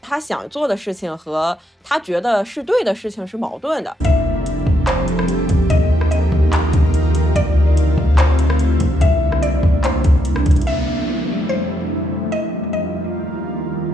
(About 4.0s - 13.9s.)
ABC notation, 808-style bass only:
X:1
M:4/4
L:1/8
Q:1/4=145
K:F
V:1 name="808-style bass" clef=bass
F,,,3 F,,,4 F,,, | _E,,3 E,,2 E,,3 | D,,3 D,,4 D,, | C,,3 C,,2 C,,2 C,, |
z8 | z8 |]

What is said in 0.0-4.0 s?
他想做的事情和他觉得是对的事情是矛盾的。